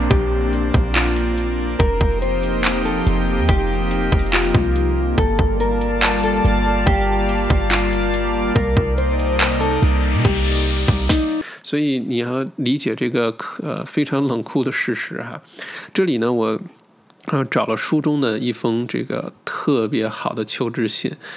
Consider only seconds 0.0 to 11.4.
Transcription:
Already playing: analog synth pad A#3 C4 D4, downlifter
0.10 808-style bass A#1, clean electric guitar G4, kick, closed hi-hat
0.53 closed hi-hat
0.74 808-style bass A#1, kick, closed hi-hat
0.95 clean electric guitar F4, clap, closed hi-hat
1.16 closed hi-hat
1.38 closed hi-hat
1.79 808-style bass F1, analog synth pad F3 A#3 C4 D#4 G4, clean electric guitar A#4, kick, closed hi-hat
2.01 808-style bass F1, kick
2.22 clean electric guitar C5, closed hi-hat
2.43 closed hi-hat
2.64 clap, closed hi-hat
2.85 clean electric guitar A4, closed hi-hat
3.07 808-style bass F1, closed hi-hat
3.38 808-style bass F2
3.49 808-style bass F1, clean electric guitar G4, kick, closed hi-hat
3.91 closed hi-hat
4.12 808-style bass F1, kick, closed hi-hat
4.19 closed hi-hat
4.26 closed hi-hat
4.33 clean electric guitar F4, clap, closed hi-hat
4.54 808-style bass C2, kick, closed hi-hat
4.76 closed hi-hat
5.18 808-style bass G1, analog synth pad G3 F4 D5 A5, synth texture A#3 F5 A5, clean electric guitar A4, kick, closed hi-hat
5.39 808-style bass G1, kick
5.60 clean electric guitar A#4, closed hi-hat
5.81 closed hi-hat
6.03 clap, closed hi-hat
6.23 clean electric guitar A4, closed hi-hat
6.45 808-style bass G1, closed hi-hat
6.86 808-style bass G1, clean electric guitar G4, kick, closed hi-hat
7.29 closed hi-hat
7.50 808-style bass G1, kick, closed hi-hat
7.71 clean electric guitar F4, clap, closed hi-hat
7.92 closed hi-hat
8.14 closed hi-hat
8.55 808-style bass C2, analog synth pad C3 A#3 D#4, synth texture D#4 D5, clean electric guitar A#4, kick, closed hi-hat, riser
8.77 808-style bass C2, kick
8.98 clean electric guitar C5, closed hi-hat
9.19 closed hi-hat
9.40 clap, closed hi-hat
9.61 clean electric guitar A4, closed hi-hat
9.82 808-style bass C2, closed hi-hat
10.14 808-style bass C3
10.25 808-style bass C2, clean electric guitar G4, kick, closed hi-hat
10.67 closed hi-hat
10.88 808-style bass C2, kick, closed hi-hat
10.95 closed hi-hat
11.02 closed hi-hat
11.09 clean electric guitar D#4, kick, snare

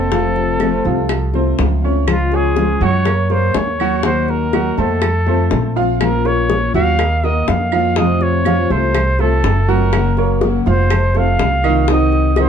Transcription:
Already playing: upright bass F1, steel-string acoustic guitar A#3 D#4 F#4, trumpet A4
0.11 steel-string acoustic guitar C3 F3 A3 C4 F4, grand piano F3 F4, high bongo
0.36 high bongo
0.60 steel-string acoustic guitar C3 F3 A3 C4 F4, grand piano A3 A4, high bongo, claves
0.85 upright bass C2, grand piano F3 F4, steel-string acoustic guitar A3 C4 F4, high bongo
1.09 muted steel-string acoustic guitar stroke, high bongo, claves
1.33 steel-string acoustic guitar A3 C4 F4, grand piano C4 C5, high bongo
1.59 upright bass C#2, grand piano F3 F4, high bongo, low bongo
1.82 steel-string acoustic guitar A3 C4 F4, grand piano C#4 C#5
2.07 steel-string acoustic guitar C#3 F3 G#3 C#4 F4, high bongo, claves
2.11 trumpet F4
2.32 grand piano G#3 G#4 C#5, trumpet G#4, high bongo
2.56 steel-string acoustic guitar C#3 F3 G#3 C#4 F4, high bongo
2.80 upright bass F#2, grand piano F#3 F#4 F#5, steel-string acoustic guitar G#3 C#4 F4, trumpet C#5, high bongo
3.05 grand piano A#3 A#4 C#5, muted steel-string acoustic guitar stroke, high bongo, claves
3.30 grand piano A#3 A#4 C#5, steel-string acoustic guitar A#3 C#4 G#4, trumpet C5, high bongo
3.54 upright bass D#2, trumpet C#5, high bongo, low bongo
3.78 grand piano F#3 F#4 F#5, steel-string acoustic guitar A#3 C#4 G#4, claves
4.03 steel-string acoustic guitar D#3 A#3 D#4 F#4, grand piano F#3 F#4 F#5, trumpet C5, high bongo
4.28 trumpet A#4, high bongo
4.53 steel-string acoustic guitar D#3 A#3 D#4 F#4, grand piano F#3 F#4 F#5, high bongo, claves
4.78 upright bass F2, grand piano A3 A4 C5, steel-string acoustic guitar A#3 D#4 F#4, trumpet A4, high bongo
5.02 muted steel-string acoustic guitar stroke, high bongo, claves
5.26 grand piano A3 A4 C5, steel-string acoustic guitar A3 C4 F4, high bongo
5.51 upright bass A#1, high bongo, low bongo
5.76 grand piano F3 F4 F5, steel-string acoustic guitar A3 C4 F4
6.00 steel-string acoustic guitar F3 A#3 C#4 F4, trumpet A#4, high bongo, claves
6.25 grand piano A#3 A#4 C#5, trumpet C#5, high bongo
6.49 steel-string acoustic guitar F3 A#3 C#4 F4, high bongo
6.74 upright bass D#2, grand piano F#3 F#4 F#5, steel-string acoustic guitar A#3 C#4 F4, trumpet F5, high bongo
6.99 grand piano A#3 A#4 D#5, muted steel-string acoustic guitar stroke, high bongo, claves
7.24 grand piano A#3 A#4 D#5, steel-string acoustic guitar A#3 D#4 F#4, trumpet D#5, high bongo
7.48 upright bass F2, trumpet F5, high bongo, low bongo
7.72 grand piano F3 F4 F5, steel-string acoustic guitar A#3 D#4 F#4, claves
7.96 steel-string acoustic guitar C3 F3 A3 C4 F4, grand piano F3 F4 F5, trumpet D#5, high bongo
8.21 trumpet C#5, high bongo
8.45 steel-string acoustic guitar C3 F3 A3 C4 F4, grand piano F3 F4 F5, high bongo, claves
8.70 upright bass C2, grand piano A3 A4 C5, steel-string acoustic guitar A3 C4 F4, trumpet C5, high bongo
8.95 muted steel-string acoustic guitar stroke, high bongo, claves
9.19 grand piano A3 A4 C5, steel-string acoustic guitar A3 C4 F4, trumpet A4, high bongo
9.44 upright bass F#1, high bongo, low bongo
9.68 grand piano F#3 F#4 F#5, steel-string acoustic guitar A3 C4 F4, trumpet A#4
9.93 steel-string acoustic guitar C#3 F#3 A#3 C#4 F#4, high bongo, claves
10.17 grand piano A#3 A#4 C#5, high bongo
10.41 steel-string acoustic guitar C#3 F#3 A#3, high bongo
10.46 steel-string acoustic guitar C#4 F#4
10.66 upright bass F1, grand piano F3 F4 F5, steel-string acoustic guitar A#3 C#4 F#4, trumpet C5, high bongo
10.90 grand piano A3 A4 C5, muted steel-string acoustic guitar stroke, high bongo, claves
11.15 grand piano A3 A4 C5, steel-string acoustic guitar C4 F4, trumpet F5, high bongo
11.19 steel-string acoustic guitar A3
11.39 upright bass C2, high bongo, low bongo
11.64 grand piano D#3 D#4 D#5, steel-string acoustic guitar C4 F4, claves
11.68 steel-string acoustic guitar A3
11.88 grand piano D#3 D#4 D#5, steel-string acoustic guitar C4 D#4, trumpet D#5, high bongo
11.92 steel-string acoustic guitar F#4
12.12 high bongo
12.36 grand piano D#3 D#4 D#5, steel-string acoustic guitar C4 D#4 F#4, high bongo, claves
12.41 trumpet C5

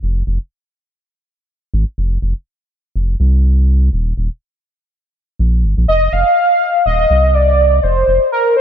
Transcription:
0.03 analog synth bass F1
0.27 analog synth bass F1
1.74 analog synth bass G#1
1.98 analog synth bass F1
2.22 analog synth bass F1
2.96 analog synth bass F1
3.20 analog synth bass C2
3.93 analog synth bass D#1
4.17 analog synth bass D#1
5.39 analog synth bass A#1
5.64 analog synth bass G1
5.77 analog synth bass A#1
5.88 analog synth bass F1, soft synth lead D#5
6.13 analog synth bass F1, soft synth lead F5
6.86 analog synth bass D#1, soft synth lead D#5
7.10 analog synth bass C2
7.35 soft synth lead D5
7.83 analog synth bass F1, soft synth lead C5
8.08 analog synth bass F1
8.32 soft synth lead A#4
8.57 soft synth lead C5

